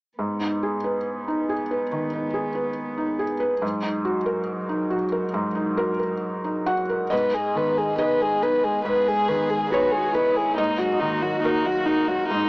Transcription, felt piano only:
0.19 G#2
0.41 D#4
0.63 G#4
0.84 B4
1.28 D#4
1.49 G#4
1.71 B4
1.92 D#3
2.13 D#4
2.34 G#4
2.55 B4
2.98 D#4
3.19 G#4
3.40 B4
3.62 G#2
3.83 D#4
4.05 F#4
4.26 A#4
4.69 D#4
4.90 F#4
5.12 A#4
5.34 G#2
5.55 D#4
5.77 F#4 A#4
5.99 A#4
6.44 D#4
6.66 F#4 F#5
6.89 A#4
7.10 G#2 D#5
7.55 D#3
7.98 D#4 G#4 B4 D#5
8.41 D#4
8.85 G#2 B4
9.28 D#3
9.72 D#4 G#4 B4 C#5
10.15 D#5
10.58 G#2 D#5
11.01 D#3
11.44 D#4 F#4 A#4
11.86 D#4
12.30 G#2

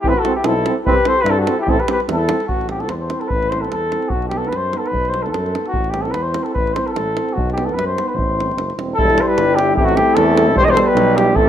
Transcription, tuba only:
0.04 A1
0.44 B1
0.86 C2
1.24 G2
1.66 A1
2.08 E2
2.48 A1
2.89 E2
3.32 A1
3.73 E2
4.12 B1
4.52 F#2
4.92 B1
5.33 F#2
5.73 A1
6.15 E2
6.55 A1
6.95 A1
7.36 B1
7.74 F#2
8.14 A1
8.55 F#1
8.76 E1
8.97 E1
9.37 G1
9.78 A1
10.16 E2
10.55 E1
10.95 B1
11.34 A1

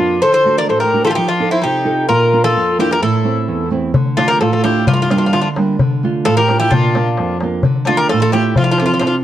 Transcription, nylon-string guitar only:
Already playing: F2
0.00 A#3 D4 F4
0.23 D3
0.45 A3 D4 F#4
0.69 A2
0.93 A3 D4 F#4
1.17 F3
1.40 D#4 F4 A4
1.64 C3
1.85 D#4 F4 A4
2.09 A#2
2.33 A#3 D4 F4
2.56 F2
2.79 A#3 D4 F4
3.02 A2
3.24 A3 C4 E4
3.48 E2
3.70 A3 C4 E4
3.94 D3
4.17 A3 D4 F4
4.41 A2
4.64 A3 D4 F4
4.88 G2
5.10 G3 A#3 D4
5.34 D3
5.57 G3 A#3 D4
5.80 D3
6.03 A3 D4 F4
6.27 A2
6.49 A3 D4 F4
6.73 A#2
6.95 A#3 D4 F4
7.19 F2
7.42 A#3 D4 F4
7.64 D3
7.88 A3 D4 F4
8.13 A2
8.34 A3 D4 F4
8.58 F3
8.81 C4 F4 A4
9.02 C3

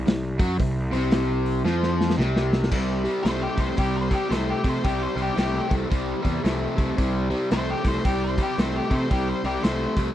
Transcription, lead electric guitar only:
3.24 C5
3.42 G4
3.60 C5
3.78 G4
3.96 C5
4.12 G4
4.31 C5
4.50 G4
4.69 C5
4.84 G4
5.03 C5
5.22 G4
5.39 G4
7.53 C5
7.70 G4
7.88 C5
8.05 G4
8.24 C5
8.43 G4
8.60 C5
8.76 G4
8.94 C5
9.11 G4
9.29 C5
9.46 G4
9.63 C5

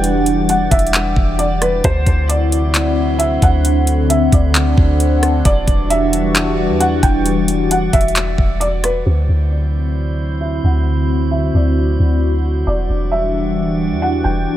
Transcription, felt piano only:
0.49 F#5
0.71 E5
1.39 D5
1.62 B4
1.85 C5
2.29 D5
3.19 E5
3.43 F#5
4.10 E5
4.33 D5
5.45 D5
5.90 E5
6.80 F#5
7.03 G5
7.71 F#5
7.93 E5
8.60 D5
8.84 B4
9.07 C5
9.51 D5
10.41 E5
10.65 F#5
11.31 E5
11.55 D5
12.67 D5
13.12 E5
14.02 F#5
14.24 G5

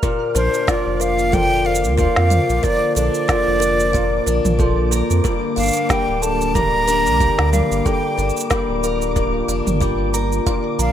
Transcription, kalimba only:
0.03 A#4
0.35 A#4
0.67 F5
1.00 A#4
1.32 A4
1.65 A#4
1.97 A#4
2.30 F5
2.63 A#4
2.95 A4
3.28 A#4
3.60 A#4
3.93 F5
4.26 A#4
4.59 A4
4.91 A#4
5.24 A#4
5.56 F5
5.89 A#4
6.22 A4
6.55 A#4
6.88 A#4
7.20 F5
7.53 A#4
7.86 A4
8.18 A#4
8.50 A#4
8.84 F5
9.16 A#4
9.48 F5
9.81 D5
10.14 A#5
10.46 F5
10.79 A#5

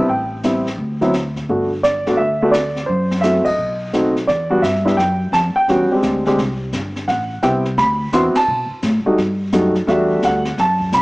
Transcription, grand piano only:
Already playing: A5
0.09 G5
0.44 G3 B3 C4 E4
1.01 F#3 B3 C4 E4
1.49 A3 B3 D4 F#4
1.83 D5
2.07 A3 B3 D4 F#4
2.17 E5
2.42 A3 B3 D4 F#4
2.51 D5
2.86 C5
3.21 A3 C4 E4 F#4 E5
3.45 D#5
3.93 A3 C4 D#4 F#4
4.27 D5
4.50 G3 B3 D4 F#4
4.62 E5
4.85 G3 B3 D4 E4
4.97 G5
5.33 A5
5.56 G5
5.69 G3 B3 C#4 F#4
5.91 G#3 C4 D4 G4
6.26 G#3 C4 D4 G4
7.08 F#5
7.42 B3 C4 E4 G4 G5
7.78 B5
8.13 B3 C4 E4 F#4 C6
8.36 A5
9.06 G3 A3 D#4 F#4
9.53 G3 A3 D#4 F#4
9.87 G3 A3 D4 F#4 E5
10.25 F#5
10.60 A5
10.94 B5

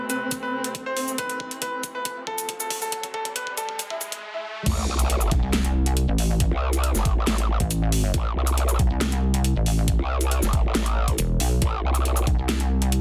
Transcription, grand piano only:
0.10 B4
0.43 B4
0.86 C5
1.18 B4
1.62 B4
1.95 B4
2.27 A4
2.60 A4
2.82 A4
3.14 A4
3.36 B4
3.57 A4
3.90 E4
4.34 E4

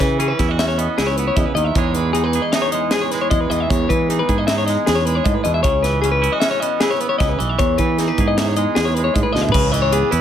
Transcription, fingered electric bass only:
0.00 C#3
0.40 E2
0.98 C#2
1.37 E2
1.55 D#2
1.75 E2
3.31 E2
3.50 E2
3.70 E2
3.90 E3
4.29 G#2
4.88 E2
5.26 G#2
5.46 E2
5.64 C#2
7.20 C#2
7.40 B1
7.60 E2
7.79 E3
8.18 G#2
8.77 E2
9.16 G#2
9.34 D2
9.55 C#2
10.12 E2

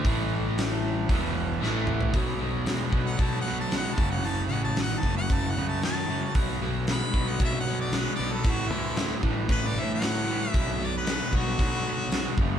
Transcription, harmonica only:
3.06 F#5
3.22 A5
3.41 F#5
3.60 A5
3.77 F#5
3.94 A5
4.11 F#5
4.26 A5
4.48 F#5
4.64 A5
4.83 F#5
4.99 A5
5.17 F#5
5.34 A5
5.50 F#5
5.69 A5
5.85 A5
6.91 B5
7.28 F#5
7.45 E5
7.60 F#5
7.81 D5
7.97 B4
8.15 D5
8.32 A4
8.50 F#4
8.68 E4
9.52 B4
9.67 D5
9.80 E5
9.94 F#5
10.49 E5
10.71 E5
10.85 D5
10.97 B4
11.36 F#4

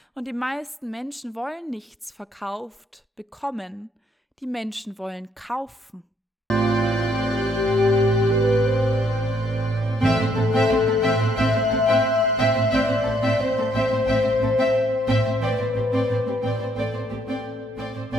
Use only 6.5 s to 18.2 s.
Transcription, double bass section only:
Already playing: A1
10.03 A1
10.37 A1
10.71 A1
11.04 A1
11.38 A1
11.72 A1
12.39 A1
12.74 A1
13.07 A1
13.41 A1
13.74 A1
14.08 A1
14.41 A1
15.08 A1
15.42 A1
15.76 A1
16.10 A1
16.44 A1
16.77 A1
17.11 A1
17.77 A1
18.11 A1

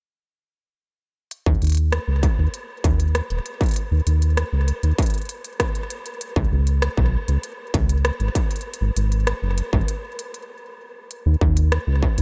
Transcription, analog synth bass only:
1.46 D#2
1.62 D#2
2.08 C#2
2.38 D#2
2.84 D#2
3.30 D#1
3.91 D#2
4.07 D#2
4.53 C#2
4.83 D#2
6.36 C#2
6.52 C#2
6.97 B1
7.28 C#2
7.74 C#2
8.20 G#1
8.81 G#1
8.96 G#1
9.42 F#1
9.73 G#1
11.26 D#2
11.41 D#2
11.87 C#2
12.18 D#2

